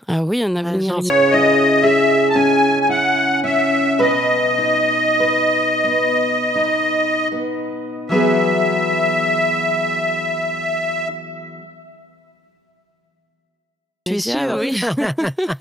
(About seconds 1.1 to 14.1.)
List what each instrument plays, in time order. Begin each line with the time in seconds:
Already playing: steel-string acoustic guitar C#3 C#4 E4 G#4, accordion C#5
1.31 steel-string acoustic guitar E4, accordion D#5
1.82 steel-string acoustic guitar G#4, accordion E5
2.30 accordion A5
2.35 steel-string acoustic guitar C#4, accordion G#5
2.81 accordion G#5
2.89 steel-string acoustic guitar E4, accordion F#5
3.44 steel-string acoustic guitar C#4, accordion E5
3.99 steel-string acoustic guitar B2 B4, accordion D#5
4.58 steel-string acoustic guitar D#4
5.20 steel-string acoustic guitar B4
5.84 steel-string acoustic guitar B3
6.55 steel-string acoustic guitar D#4
7.32 steel-string acoustic guitar B3
8.09 steel-string acoustic guitar E3 F#3 B3 F#4, accordion E5
8.14 steel-string acoustic guitar G#4